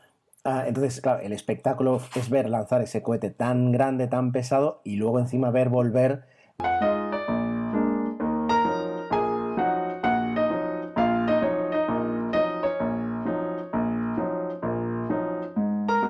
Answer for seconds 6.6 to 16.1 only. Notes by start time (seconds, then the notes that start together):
Already playing: F2
6.64 F#5
6.80 G#3 D#4 F4 D#5
7.12 D5
7.28 A#1
7.72 G#3 A#3 D4
8.20 D#2 D#3
8.49 A#4 A#5
8.65 F3 F#3 C#4 D#4
9.10 A#1 A#2 G#4 G#5
9.57 F3 F#3 C#4 D#4 F#4 F#5
10.03 A#1 F#4 F#5
10.36 D#4 D#5
10.50 F3 F#3 C#4 D#4
10.96 A#1 F4 F5
11.28 D#4 D#5
11.42 F3 F#3 C#4 D#4 C#5
11.72 D#4 D#5
11.88 A#1 A#2
12.33 F3 F#3 C#4 D#4 D#5
12.63 C#4 C#5
12.80 A#1
13.25 F3 F#3 C#4 D#4
13.73 A#1
14.17 F3 F#3 C#4 D#4
14.62 A#1 A#2
15.09 F3 F#3 C#4 D#4
15.56 G#2
15.88 A#4 A#5
16.02 G#3 A#3 B3 F#4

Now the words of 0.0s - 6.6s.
Ah, entonces, claro, el espectáculo es ver lanzar ese cohete tan grande, tan pesado, y luego encima ver volver